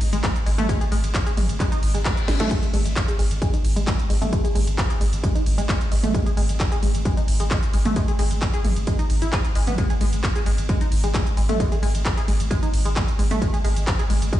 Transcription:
0.01 G#1, open hi-hat, ride
0.13 G#1 G#3, closed hi-hat, ride
0.24 G#3, kick, clap, closed hi-hat, ride
0.36 closed hi-hat, ride
0.46 G#1 G#3, open hi-hat, ride
0.58 G#1 A3, closed hi-hat, mid tom, ride
0.69 G#3, kick, closed hi-hat, ride
0.81 G#4, closed hi-hat, ride
0.92 G#1 G#3, open hi-hat, ride
1.04 G#1, closed hi-hat, ride
1.14 kick, clap, closed hi-hat, ride
1.26 G#4, closed hi-hat, ride
1.37 G#1 G#3, mid tom, open hi-hat, ride
1.49 G#1, closed hi-hat, ride
1.60 G#3, kick, clap, closed hi-hat, ride, reverse cymbal
1.72 D#4, closed hi-hat, ride
1.83 G#1, open hi-hat, ride
1.94 G#1 G#3, closed hi-hat, ride
2.05 G#3, kick, clap, closed hi-hat, ride
2.17 closed hi-hat, ride
2.28 G#1 G#3, snare, open hi-hat, ride
2.40 G#1 A3, snare, closed hi-hat, mid tom, ride
2.51 G#3, kick, closed hi-hat, crash, ride
2.63 G#4, closed hi-hat, ride
2.74 G#1 G#3, open hi-hat, ride
2.86 G#1, closed hi-hat, ride
2.96 kick, clap, closed hi-hat, ride
3.08 G#4, closed hi-hat, ride
3.19 G#1 G#3, open hi-hat, ride
3.31 G#1, closed hi-hat, ride
3.42 G#3, kick, closed hi-hat, ride
3.54 D#4, closed hi-hat, ride
3.65 G#1, open hi-hat, ride
3.76 G#1 G#3, closed hi-hat, ride
3.87 G#3, kick, clap, closed hi-hat, ride
3.99 closed hi-hat, ride
4.10 G#1 G#3, open hi-hat, ride
4.22 G#1 A3, closed hi-hat, mid tom, ride
4.33 G#3, kick, closed hi-hat, ride
4.44 G#4, closed hi-hat, ride
4.55 G#1 G#3, open hi-hat, ride
4.67 G#1, closed hi-hat, ride
4.78 kick, clap, closed hi-hat, ride
4.90 G#4, closed hi-hat, ride
5.01 G#1 G#3, open hi-hat, ride
5.13 G#1, closed hi-hat, ride
5.23 G#3, kick, closed hi-hat, ride
5.35 D#4, closed hi-hat, ride
5.46 G#1, open hi-hat, ride
5.58 G#1 G#3, closed hi-hat, ride
5.69 G#3, kick, clap, closed hi-hat, ride
5.81 closed hi-hat, ride
5.92 G#1 G#3, open hi-hat, ride
6.03 G#1 A3, closed hi-hat, mid tom, ride
6.14 G#3, kick, closed hi-hat, ride
6.26 G#4, closed hi-hat, ride
6.37 G#1 G#3, open hi-hat, ride
6.49 G#1, closed hi-hat, ride
6.60 kick, clap, closed hi-hat, ride
6.72 G#4, closed hi-hat, ride
6.83 G#1 G#3, open hi-hat, ride
6.95 G#1, closed hi-hat, ride
7.05 G#3, kick, closed hi-hat, ride
7.17 D#4, closed hi-hat, ride
7.28 G#1, open hi-hat, ride
7.40 G#1 G#3, closed hi-hat, ride
7.51 G#3, kick, clap, closed hi-hat, ride
7.63 closed hi-hat, ride
7.74 G#1 G#3, open hi-hat, ride
7.85 G#1 A3, closed hi-hat, mid tom, ride
7.96 G#3, kick, closed hi-hat, ride
8.08 G#4, closed hi-hat, ride
8.19 G#1 G#3, open hi-hat, ride
8.31 G#1, closed hi-hat, ride
8.42 kick, clap, closed hi-hat, ride
8.54 G#4, closed hi-hat, ride
8.65 G#1 G#3, mid tom, open hi-hat, ride
8.76 G#1, closed hi-hat, ride
8.87 G#3, kick, closed hi-hat, ride
8.99 D#4, closed hi-hat, ride
9.10 G#1, open hi-hat, ride
9.22 G#1 E4, closed hi-hat, ride
9.33 G#4, kick, clap, closed hi-hat, ride
9.45 closed hi-hat, ride
9.55 G#1 G#3, open hi-hat, ride
9.67 G#1 B3, closed hi-hat, mid tom, ride
9.78 G#3, kick, closed hi-hat, ride
9.90 G#4, closed hi-hat, ride
10.01 G#1 G#3, open hi-hat, ride
10.13 G#1, closed hi-hat, ride
10.24 kick, clap, closed hi-hat, ride
10.36 G#4, closed hi-hat, ride
10.46 G#1 G#3, open hi-hat, ride
10.58 G#1, closed hi-hat, ride
10.69 G#3, kick, closed hi-hat, ride
10.81 D#4, closed hi-hat, ride
10.92 G#1, open hi-hat, ride
11.04 G#1 G#3, closed hi-hat, ride
11.14 G#3, kick, clap, closed hi-hat, ride
11.26 closed hi-hat, ride
11.37 G#1 G#3, open hi-hat, ride
11.49 G#1 A3, closed hi-hat, mid tom, ride
11.60 G#3, kick, closed hi-hat, ride
11.72 G#4, closed hi-hat, ride
11.83 G#1 G#3, open hi-hat, ride
11.94 G#1, closed hi-hat, ride
12.05 kick, clap, closed hi-hat, ride
12.17 G#4, closed hi-hat, ride
12.28 G#1 G#3, open hi-hat, ride
12.40 G#1, closed hi-hat, ride
12.51 G#3, kick, closed hi-hat, ride
12.63 D#4, closed hi-hat, ride
12.74 G#1, open hi-hat, ride
12.85 G#1 G#3, closed hi-hat, ride
12.96 G#3, kick, clap, closed hi-hat, ride
13.08 closed hi-hat, ride
13.19 G#1 G#3, open hi-hat, ride
13.31 G#1 A3, closed hi-hat, mid tom, ride
13.42 G#3, kick, closed hi-hat, ride
13.54 G#4, closed hi-hat, ride
13.64 G#1 G#3, open hi-hat, ride
13.76 G#1, closed hi-hat, ride
13.87 kick, clap, closed hi-hat, ride
13.99 G#4, closed hi-hat, ride
14.10 G#1 G#3, open hi-hat, ride
14.22 G#1, closed hi-hat, ride
14.33 G#3, kick, closed hi-hat, ride

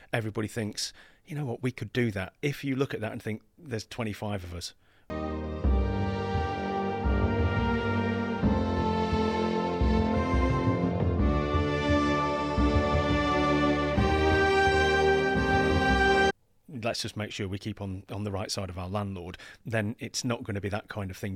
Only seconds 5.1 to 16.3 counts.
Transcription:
Already playing: D#2 D#3 G3 D#4 G4 D#5 D#6
5.11 G4 D#5
5.29 D#4 C5
5.46 G4 D#5
5.63 G1 G2 D3 G3 A#3 G4 A#4 D5 G5, taiko
5.81 A#4 G5
5.99 G4 D5, taiko low
6.16 A#4 G5
6.33 G1 G2 G4 D5, taiko low
6.51 A#4 G5
6.69 G4 D5
6.87 A#4 G5
7.02 G1 G2 A#3 G4 A#4 A#5, taiko
7.06 G4 D5
7.22 A#4 G5, taiko low
7.39 G4 D5, taiko low
7.57 A#4 G5, taiko
7.72 G1 G2 G4 A#4
7.76 D5
7.93 A#4 G5
8.11 G4 D5
8.27 A#4 G5
8.41 F1 F2 F3 A3 A4 C5 A5, taiko
8.45 C4 A4
8.61 F4 C5
8.75 C4 F4 A4, taiko low
8.96 F4 C5
9.11 F1 F2 C4 A4, taiko low
9.29 F4 C5
9.46 C4 A4
9.64 F4 C5
9.80 F1 F2 A3 C4 A4 A5, taiko
9.98 F4 C5, taiko low
10.13 C4 A4 C5 C6, taiko low
10.33 F4 C5, taiko
10.49 F1 F2 C4 A4, taiko mid
10.67 F4 C5, taiko low-mid
10.83 C4 F4 A4, taiko low-mid
11.01 F4 C5, taiko low
11.18 D2 F#3 D4 F#4 A4 D5 D6, taiko
11.37 F#4 D5
11.54 D4 A4, taiko low
11.71 F#4 D5
11.88 D2 D4 A4, taiko low
12.06 F#4 D5
12.22 D4 A4
12.39 F#4 D5
12.57 D2 D4 A4 D5 D6, taiko
12.75 F#4 D5, taiko low
12.92 D4 A4, taiko low
13.10 F#4 D5, taiko
13.26 D2 D4 F#4 A4
13.45 F#4 D5
13.62 D4 A4
13.80 F#4 D5
13.96 D#2 G3 C4 D#4 G4 C5 G5 G6, taiko
14.14 G4 D#5
14.32 D#4 C5, taiko low
14.50 G4 D#5
14.67 D#2 D#4 C5, taiko low
14.85 G4 D#5
15.00 D#4 A#4 C5
15.19 G4 D#5
15.35 D#2 D#4 G4 A4 C5 G5 G6, taiko
15.53 G4 D#5, taiko low
15.70 D#4 G4 C5, taiko low
15.87 G4 D#5, taiko
16.04 D#2 D#4 C5
16.22 G4 D#5

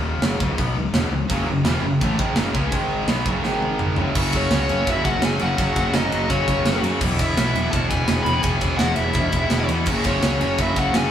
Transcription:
Already playing: D#1 D#2 A#2 D#3
0.21 F#1 F#2 C#3 F#3, snare, crash
0.40 C#1 C#2 G#2 C#3, kick
0.57 B1 B2 F#3 B3, kick, crash
0.75 C#1 C#2 G#2
0.92 E1 E2 B2 E3, snare, crash
1.10 C#1 C#2 G#2
1.29 F#1 F#2 C#3 F#3, kick, crash
1.47 F#1 F#2 C#3
1.63 E1 E2 B2 E3, snare, crash
1.67 E3
1.81 F#1 F#2 C#3
2.01 A1 A2 E3 A3, kick, crash
2.18 G#1 G#2 D#3 G#3, kick
2.35 F#1 F#2 C#3 F#3, snare, crash
2.54 C#2 C#3 G#3 C#4, kick
2.72 G#1 G#2 D#3 G#3, kick, crash
3.06 B1 B2 F#3 B3, snare, crash
3.25 F#1 F#2 C#3 F#3, kick
3.42 G#1 G#2 D#3 G#3, snare
3.62 high tom
3.79 mid tom
3.96 F#1 F#2 C#3 F#3, floor tom
4.15 F#1 F#2 C#3 F#3 C#4 F#4, kick, crash
4.23 C#4 F#4
4.31 F#2 C#3 C#4 F#4, kick, ride
4.35 F#3 C#4 F#4 C#5
4.46 C#2 C#4 F#4
4.51 F#2 C#3 F#3 F#4, snare, ride
4.55 C#4
4.62 C#4 F#4
4.68 F#1 F#2 C#3 F#3 C#4 F#4, ride
4.77 C#4 F#4
4.86 F#1 F#2 C#3 F#3 C#4 E4 F#4, kick, ride
4.90 C#4 F#4 E5
5.02 F#1 C#4 F#4 F#5, kick, ride
5.06 F#2 C#3 F#3 C#4 F#4
5.17 C#4 F#4
5.21 F#1 F#2 C#3 F#3 C#4 G#4 G#5, snare, ride
5.26 F#4
5.32 C#4 F#4
5.39 F#1 F#2 C#3 F#3 C#4 F#4 F#5, ride
5.48 C#4 F#4
5.57 F#1 F#2 C#3 F#3 C#4 F#4, kick, ride
5.65 C#4 F#4
5.72 F#1 C#4 F#4, ride
5.76 F#2 C#3 F#3 C#4, kick
5.81 F#4
5.87 C#4 F#4
5.94 F#1 F#2 C#3 F#3 C#4 D#4 F#4 D#5, snare, ride
6.02 C#4 F#4
6.09 F#1 F#2 C#3 C#4 F#4, ride
6.14 F#3 C#4 F#4
6.25 C#4 F#4
6.29 F#1 F#2 C#3 F#3 C#4 C#5, kick, ride
6.34 F#4
6.40 C#4 F#4
6.47 F#1 F#2 C#3 F#3 C#4 F#4, kick, ride
6.55 C#4 F#4
6.63 F#1 F#2 C#4 F#4, snare, ride
6.67 C#3 F#3 C#4 F#4
6.79 F#2 C#4 F#4
6.84 F#2 C#3 F#3 C#4 F#4, ride
6.92 C#4 F#4
7.00 E1 E2 B2 E3 B3 E4, kick, crash
7.08 B3 E4
7.16 B3 E4, kick, ride
7.20 E2 B2 E3 B3 E4 E5
7.24 E4
7.30 B3 E4
7.36 B1 E2 B2 E3 B3 E4, snare, ride
7.45 B3 E4
7.53 E1 E2 B2 E3 B3 E4, ride
7.60 B3 E4
7.68 B3 E4 A4 A5
7.73 E1 E2 B2 E3 B3 E4, kick, ride
7.83 B3 E4
7.88 E1 E2 B2 B3 E4 G#4 G#5, kick, ride
7.92 E3
7.98 B3 E4
8.05 E1 E2 B2 E3 B3 E4, snare, ride
8.13 B3 E4
8.21 E1 B3 E4 B4 B5
8.26 E2 B2 E3 B3 E4, ride
8.35 B3 E4
8.42 E1 E2 B2 E3 B3 E4 G#4 G#5, kick, ride
8.52 B3 E4
8.59 E1 E2 B3 E4, kick, ride
8.63 B2 E3 B3
8.69 E4
8.75 E1 B3 E4 F#4 F#5, snare, ride
8.81 E2 B2 E3 B3 E4
8.89 B3 E4
8.95 E1 E2 B2 E3 B3 E4 E5, ride
9.00 E4
9.04 B3
9.09 B3 E4
9.13 E1 E2 B2 E3 E4, kick, ride
9.20 B3 E4
9.28 B3
9.32 E1 E2 B2 E3 B3 E4, kick, ride
9.41 B3 E4
9.47 E1 B3 E4, snare, ride
9.51 E2 B2 E3
9.56 B3 E4
9.64 B3 E4
9.68 E2 B2 E3 E4, ride
9.73 B3
9.79 B3 E4
9.86 F#1 F#2 C#3 F#3 C#4 F#4, kick, crash
9.93 C#4 F#4
10.01 F#2 C#4 F#4, kick, ride
10.05 C#3 F#3 C#4 C#5
10.10 C#4 F#4
10.19 C#2 C#4 F#4, snare, ride
10.24 F#2 C#3 F#3 C#4 F#4
10.35 C#4 F#4
10.40 F#1 F#2 C#3 F#3 C#4 F#4, ride
10.50 C#4 F#4
10.58 F#1 F#2 C#3 F#3 C#4 E4 F#4 E5, kick, ride
10.65 C#4 F#4
10.73 F#1 C#4 F#4, kick, ride
10.78 F#2 C#3 F#3 C#4 F#4 F#5
10.88 C#4 F#4
10.93 F#1 F#2 C#3 F#3 C#4 G#4 G#5, snare, ride
10.98 F#4
11.04 C#4 F#4

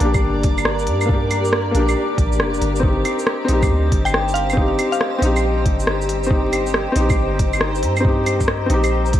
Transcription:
Already playing: A#3 D4 G4 A#4 D5 A#5 D6
0.00 A#1 D4, open hi-hat
0.05 G4
0.14 kick, claves, shaker
0.22 G1
0.43 kick, open hi-hat
0.58 claves, shaker
0.65 cross-stick
0.79 shaker
0.87 G2, open hi-hat
1.01 claves, shaker
1.06 A#3 D4, kick
1.14 G4
1.31 open hi-hat, claves, shaker
1.45 shaker
1.53 cross-stick
1.71 A#1 A#3 D4, open hi-hat
1.79 G4
1.89 claves, shaker
2.18 A1, kick, open hi-hat
2.32 shaker
2.40 F1, cross-stick
2.54 shaker
2.61 G1, open hi-hat
2.76 C4, shaker
2.83 G1 D#4 C5 G5 C6, kick
2.88 G4
3.05 open hi-hat, claves, shaker
3.19 shaker
3.27 cross-stick
3.45 C4, open hi-hat
3.49 A#1 D#4
3.53 G4
3.63 kick, claves, shaker
3.70 D2
3.92 G1, kick, open hi-hat
4.05 G5, claves, shaker
4.14 cross-stick
4.28 shaker
4.34 F5, open hi-hat
4.50 C4, claves, shaker
4.57 D#4, kick
4.61 G4
4.79 open hi-hat, claves, shaker
4.92 F5, shaker
5.01 cross-stick
5.18 A#1 C4 D#4, open hi-hat
5.26 G4
5.36 claves, shaker
5.65 G1, kick, open hi-hat
5.80 shaker
5.87 cross-stick
6.02 shaker
6.09 open hi-hat
6.24 C4, shaker
6.30 D#4 A#5, kick
6.35 G4
6.53 open hi-hat, claves, shaker
6.67 shaker
6.74 cross-stick
6.92 A#1 C4, open hi-hat
6.96 D#4 G4
7.10 kick, claves, shaker
7.18 G1
7.39 kick, open hi-hat
7.53 claves, shaker
7.61 cross-stick
7.75 shaker
7.83 G2, open hi-hat
7.97 C4, claves, shaker
8.05 D#4 G4, kick
8.26 open hi-hat, claves, shaker
8.41 kick, shaker
8.48 cross-stick
8.66 A#1 C4 D#4, open hi-hat
8.74 G4
8.84 open hi-hat, claves, shaker
9.06 shaker
9.13 A1, kick, open hi-hat

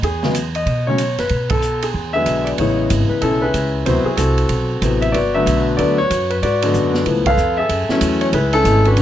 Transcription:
0.02 E2 G#4, kick, ride
0.23 C#3 F#3 G#3 B3, snare
0.35 hi-hat pedal, ride
0.55 D#5, ride
0.66 B2, kick, ride
0.87 C#3 F#3 G#3 C#4 C#5
0.98 hi-hat pedal, ride
1.19 F#2 B4, snare, ride
1.29 B2, kick, ride
1.50 A4, kick, ride
1.62 hi-hat pedal
1.82 G#4, ride
1.94 E2, kick
2.13 D3 F#3 G#3 B3 G#4 B4 E5
2.26 B1, hi-hat pedal, ride
2.45 D5, ride
2.58 A1 C#3 E3 G#3 B3 E4 G#4 C#5, kick, ride
2.90 G#1, kick, hi-hat pedal, ride
3.09 B4, muted upright bass stroke
3.22 B1 C#4 E4 A4, kick, ride
3.42 E4 G#4 B4
3.54 C#2, kick, hi-hat pedal, ride
3.86 D2 C3 E3 F#3 B3 E4 F#4 C5, kick, ride
4.05 G#4, muted upright bass stroke
4.17 C2 C4 F#4 A4, kick, hi-hat pedal, ride
4.38 ride
4.49 B1, kick, ride
4.82 A1 C3 E3 F#3 B3, kick, hi-hat pedal, ride
5.02 E5, ride
5.12 G1 F#4 B4 D5, kick, ride
5.34 D3 F#3 A3 B3 B4 E5
5.46 B1, kick, hi-hat pedal, ride
5.77 D2 D3 F#3 A3 B3 F#4 B4 D5, kick, ride
5.98 F#4 C#5
6.10 F#2, kick, hi-hat pedal, ride
6.30 B4, ride
6.43 G#2 F#4 B4 D5, kick, ride
6.62 D3 F#3 G#3 B3, ride
6.74 F#2, kick, hi-hat pedal
6.94 snare
7.05 C#2 E3 F3 A3 B3, kick, ride
7.26 A4 B4 F5, kick, ride
7.37 F2, hi-hat pedal
7.57 G#4 A4 E5
7.69 F#2, kick, ride
7.89 E3 F#3 A3 C#4, muted upright bass stroke, snare
8.01 E2, kick, hi-hat pedal, ride
8.21 C#5, ride
8.33 C#2 E4 G#4 B4, kick, ride
8.53 C#4 E4 A4, ride
8.64 G#1 E3 G#3 A3 E4, kick, hi-hat pedal, ride
8.85 D4 F#4 B4, ride
8.96 B1 D3 F#3 A3, kick, ride

